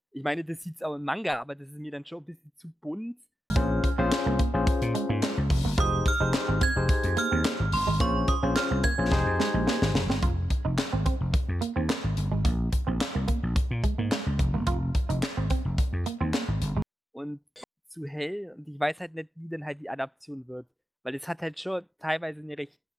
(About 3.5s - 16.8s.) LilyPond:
<<
  \new Staff \with { instrumentName = "Synth bell" } { \time 4/4 \key f \minor \tempo 4 = 108 f'''4 r2. | ees'''8 f'''4 aes'''4 f'''4 c'''8 | des'''8 ees'''8 f'''8 aes'''2 r8 | r1 |
r1 | r1 | }
  \new Staff \with { instrumentName = "Tine electric piano" } { \time 4/4 \key f \minor <des' f' aes' c''>8 r16 <des' f' aes' c''>8. r16 <des' f' aes' c''>4. r8. | <ees' g' aes' c''>8 r16 <ees' g' aes' c''>8. r16 <ees' g' aes' c''>4. r8. | <des' f' aes' c''>8 r16 <des' f' aes' c''>8. r16 <des' f' aes' c''>16 <ees' g' aes' c''>4. r8 | r1 |
r1 | r1 | }
  \new Staff \with { instrumentName = "Clean electric guitar" } { \time 4/4 \key f \minor bes16 r8 c'16 r16 bes16 bes16 r8. aes16 bes16 aes16 r8 bes16 | f'16 r8 ees'16 r16 c'16 c'16 r8. bes16 c'16 bes16 r8 aes16 | bes16 r8 des'16 r16 c'16 bes16 r8. aes16 aes16 bes16 r8 c'16 | f'16 r8 ees'16 r16 c'16 c'16 r8. bes16 c'16 bes16 r8 aes16 |
bes16 r8 c'16 r16 bes16 bes16 r8. aes16 bes16 aes16 r8 bes16 | f'16 r8 ees'16 r16 c'16 c'16 r8. bes16 c'16 bes16 r8 aes16 | }
  \new Staff \with { instrumentName = "Slap bass" } { \clef bass \time 4/4 \key f \minor bes,,8 r16 bes,,16 r16 c,16 r16 bes,,16 r16 bes,16 r16 aes,16 r16 des,16 f,,16 g,,16 | f,,8 r16 f,,16 r16 aes,,16 r16 f,,16 r16 f,16 r16 ees,16 r16 aes,,16 g,,16 aes,,16 | bes,,8 r16 bes,,16 r16 c,16 r16 bes,,16 f,,16 f,16 r16 bes,,16 r16 aes,,16 f,,16 g,,16 | f,,8 r16 f,,16 r16 aes,,16 r16 f,,16 r16 f,16 r16 ees,16 r16 aes,,16 g,,16 aes,,16 |
bes,,8 r16 bes,,16 r16 c,16 r16 bes,,16 r16 bes,16 r16 aes,16 r16 des,16 f,,16 g,,16 | f,,8 r16 f,,16 r16 aes,,16 r16 f,,16 r16 f,16 r16 ees,16 r16 aes,,16 g,,16 aes,,16 | }
  \new DrumStaff \with { instrumentName = "Drums" } \drummode { \time 4/4 <hh bd>8 <hh bd>8 <hc hh sn>8 <hh bd>8 <hh bd>16 hh16 hh8 <hc hh sn>8 <hho bd>8 | <hh bd>8 <hh bd>8 <hc hh sn>8 <hh bd>8 <hh bd>16 hh16 hh8 <hc hh sn>8 hho8 | <hh bd>8 <hh bd>8 <hc hh sn>8 <hh bd>8 <bd sn>8 sn8 sn16 sn16 sn16 sn16 | <hh bd>8 <hh bd>8 <hc hh sn>8 <hh bd>8 <hh bd>8 hh8 <hc hh sn>8 hh8 |
<hh bd>8 <hh bd>8 <hc hh sn>8 <hh bd>8 <hh bd>8 <hh bd>8 <hc hh sn>8 <hh bd>8 | <hh bd>8 <hh bd>16 hh16 <hc hh sn>8 <hh bd>8 <hh bd>8 hh8 <hc hh sn>8 hh8 | }
>>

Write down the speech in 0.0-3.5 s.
Ich meine, das sieht es auch im Manga, aber das ist mir dann schon ein bisschen zu bunt